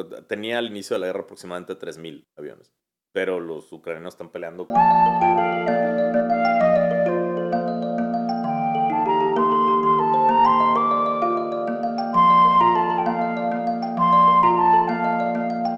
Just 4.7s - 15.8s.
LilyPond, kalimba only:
<<
  \new Staff \with { instrumentName = "Kalimba" } { \time 12/8 \key bes \major \tempo 4. = 130 <d'' g''>8 d''8 bes'4 a'8 a'8 f''8 ees'8 d''4 f''8 g''8~ | g''8 d''8 bes'4. a'8 f''8 ees''8 d''4 f''8 g''8~ | g''8 r8 a'4 g'8 g'8 bes'8 a'8 g'4 bes'8 c''8~ | c''8 g''8 ees''4 d''8 d''8 f''8 ees''8 d''4 f''8 g''8~ |
g''8 d''8 bes'4 a'8 a'8 f''8 ees''8 d''4 f''8 g''8~ | g''8 d''8 bes'4. a'8 f''8 ees''8 d''4 f''8 g''8 | }
  \new Staff \with { instrumentName = "Kalimba" } { \time 12/8 \key bes \major f4 r8 f'4 r8 bes4 r8 bes4 r8 | f4 r8 f'4 r8 bes4 r8 bes4 r8 | ees4 r8 ees'4 r8 bes4 r8 ees4 r8 | bes4 r8 bes'4 r8 f'4 r8 bes4 r8 |
f4 r8 f'4 r8 bes4 r8 bes4 r8 | f4 r8 f'4 r8 bes4 r8 bes4 r8 | }
>>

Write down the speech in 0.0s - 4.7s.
tenía al inicio de la guerra aproximadamente 3.000 aviones. Pero los ucranianos están peleando